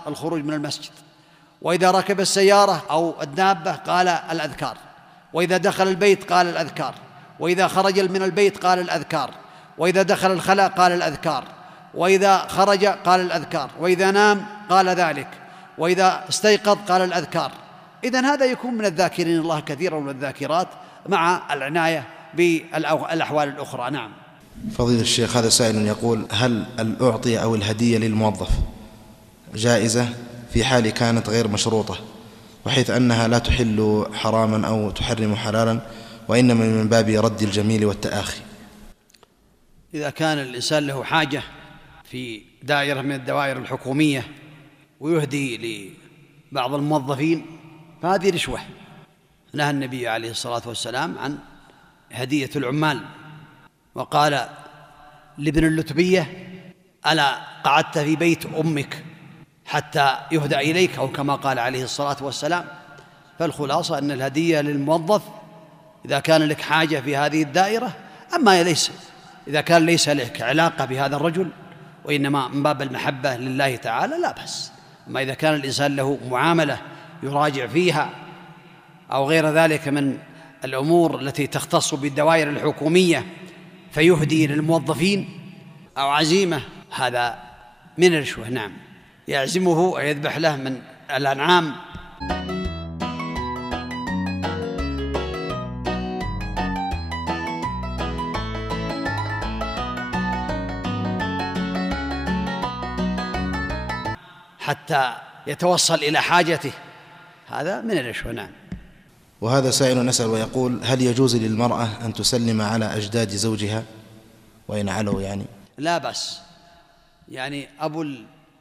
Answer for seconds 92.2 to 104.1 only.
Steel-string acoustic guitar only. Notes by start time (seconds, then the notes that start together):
Already playing: F#2
92.29 F#3 B3 D#4 F#4
92.48 D#4 F#4
92.65 E2
93.00 E3 G#3 B3 E4
93.36 B2
93.71 E2
94.08 F#2
94.43 E3 A#3 C#4 F#4
94.79 C#3
95.14 E3 A#3 C#4 F#4
95.50 B2
95.85 F#3 B3 D#4 F#4
96.21 G#2
96.57 F#2
96.91 E2
97.27 E3 G#3 B3 E4
97.46 B3 E4
97.62 B2
97.98 E3 G#3 B3 E4
98.34 A2
98.70 E3 A3 C#4 E4
98.90 C#4 E4
99.06 G#2
99.42 A2
99.77 B2
100.13 F#3 B3 D#4 F#4
100.49 F#2
100.84 F#3 B3 D#4 F#4
101.20 F#2
101.55 F#3 A3 C#4 F#4
101.91 C#3
102.26 F#3 A3 C#4 F#4
102.62 B2
102.98 F#3 B3 D#4 F#4
103.34 F#2
103.70 B2
104.05 A2